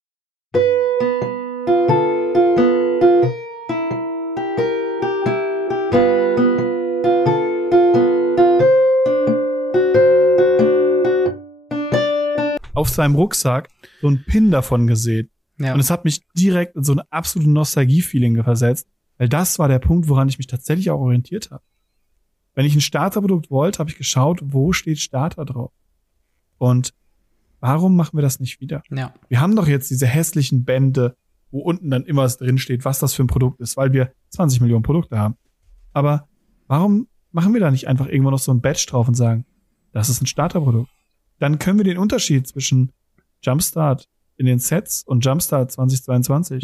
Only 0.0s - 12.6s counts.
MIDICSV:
0, 0, Header, 1, 2, 480
1, 0, Start_track
1, 0, Tempo, 668896
1, 400, Time_signature, 4, 2, 24, 8
1, 9023, End_track
2, 0, Start_track
2, 0, Title_t, "Steel-string acoustic guitar"
2, 0, Program_c, 0, 25
2, 388, Note_on_c, 0, 43, 55
2, 393, Note_on_c, 0, 71, 51
2, 720, Note_on_c, 0, 59, 43
2, 844, Note_off_c, 0, 43, 0
2, 873, Note_on_c, 0, 55, 49
2, 1199, Note_on_c, 0, 65, 43
2, 1327, Note_off_c, 0, 55, 0
2, 1351, Note_on_c, 0, 50, 53
2, 1354, Note_off_c, 0, 71, 0
2, 1357, Note_on_c, 0, 69, 48
2, 1676, Note_off_c, 0, 65, 0
2, 1685, Note_on_c, 0, 65, 46
2, 1807, Note_off_c, 0, 50, 0
2, 1839, Note_off_c, 0, 59, 0
2, 1839, Note_on_c, 0, 55, 50
2, 1848, Note_on_c, 0, 59, 48
2, 2153, Note_off_c, 0, 65, 0
2, 2161, Note_on_c, 0, 65, 44
2, 2292, Note_off_c, 0, 55, 0
2, 2303, Note_off_c, 0, 65, 0
2, 2304, Note_off_c, 0, 69, 0
2, 2312, Note_on_c, 0, 48, 53
2, 2317, Note_on_c, 0, 70, 44
2, 2327, Note_off_c, 0, 59, 0
2, 2650, Note_on_c, 0, 64, 46
2, 2769, Note_off_c, 0, 48, 0
2, 2803, Note_on_c, 0, 55, 52
2, 3133, Note_on_c, 0, 67, 45
2, 3255, Note_off_c, 0, 55, 0
2, 3280, Note_off_c, 0, 70, 0
2, 3282, Note_on_c, 0, 55, 47
2, 3288, Note_on_c, 0, 70, 50
2, 3595, Note_off_c, 0, 67, 0
2, 3604, Note_on_c, 0, 67, 48
2, 3734, Note_off_c, 0, 55, 0
2, 3765, Note_off_c, 0, 64, 0
2, 3773, Note_on_c, 0, 55, 54
2, 3775, Note_on_c, 0, 64, 51
2, 4084, Note_off_c, 0, 67, 0
2, 4092, Note_on_c, 0, 67, 44
2, 4220, Note_off_c, 0, 55, 0
2, 4230, Note_off_c, 0, 67, 0
2, 4230, Note_off_c, 0, 70, 0
2, 4233, Note_off_c, 0, 64, 0
2, 4245, Note_on_c, 0, 43, 51
2, 4247, Note_on_c, 0, 55, 42
2, 4254, Note_on_c, 0, 59, 49
2, 4261, Note_on_c, 0, 65, 42
2, 4265, Note_on_c, 0, 71, 57
2, 4564, Note_off_c, 0, 59, 0
2, 4572, Note_on_c, 0, 59, 45
2, 4696, Note_off_c, 0, 43, 0
2, 4715, Note_off_c, 0, 55, 0
2, 4724, Note_on_c, 0, 55, 54
2, 5043, Note_off_c, 0, 65, 0
2, 5051, Note_on_c, 0, 65, 43
2, 5175, Note_off_c, 0, 55, 0
2, 5207, Note_on_c, 0, 50, 51
2, 5210, Note_off_c, 0, 71, 0
2, 5213, Note_on_c, 0, 69, 52
2, 5528, Note_off_c, 0, 65, 0
2, 5537, Note_on_c, 0, 65, 49
2, 5656, Note_off_c, 0, 50, 0
2, 5689, Note_off_c, 0, 59, 0
2, 5696, Note_on_c, 0, 55, 58
2, 5702, Note_on_c, 0, 59, 53
2, 6001, Note_off_c, 0, 65, 0
2, 6009, Note_on_c, 0, 65, 49
2, 6142, Note_off_c, 0, 55, 0
2, 6148, Note_off_c, 0, 65, 0
2, 6151, Note_off_c, 0, 69, 0
2, 6166, Note_on_c, 0, 50, 55
2, 6172, Note_on_c, 0, 72, 51
2, 6174, Note_off_c, 0, 59, 0
2, 6499, Note_on_c, 0, 62, 46
2, 6615, Note_off_c, 0, 50, 0
2, 6653, Note_on_c, 0, 57, 54
2, 6990, Note_on_c, 0, 66, 41
2, 7098, Note_off_c, 0, 57, 0
2, 7126, Note_off_c, 0, 72, 0
2, 7135, Note_on_c, 0, 45, 50
2, 7136, Note_on_c, 0, 72, 48
2, 7441, Note_off_c, 0, 66, 0
2, 7450, Note_on_c, 0, 66, 49
2, 7578, Note_off_c, 0, 45, 0
2, 7593, Note_off_c, 0, 62, 0
2, 7599, Note_on_c, 0, 57, 59
2, 7602, Note_on_c, 0, 62, 47
2, 7917, Note_off_c, 0, 66, 0
2, 7926, Note_on_c, 0, 66, 45
2, 8049, Note_off_c, 0, 57, 0
2, 8063, Note_off_c, 0, 62, 0
2, 8064, Note_off_c, 0, 66, 0
2, 8069, Note_off_c, 0, 72, 0
2, 8078, Note_on_c, 0, 43, 58
2, 8403, Note_on_c, 0, 62, 41
2, 8528, Note_off_c, 0, 43, 0
2, 8553, Note_on_c, 0, 55, 59
2, 8564, Note_on_c, 0, 74, 85
2, 8879, Note_off_c, 0, 62, 0
2, 8882, Note_on_c, 0, 62, 41
2, 9004, Note_off_c, 0, 55, 0
2, 9023, Note_off_c, 0, 62, 0
2, 9023, Note_off_c, 0, 74, 0
2, 9023, End_track
0, 0, End_of_file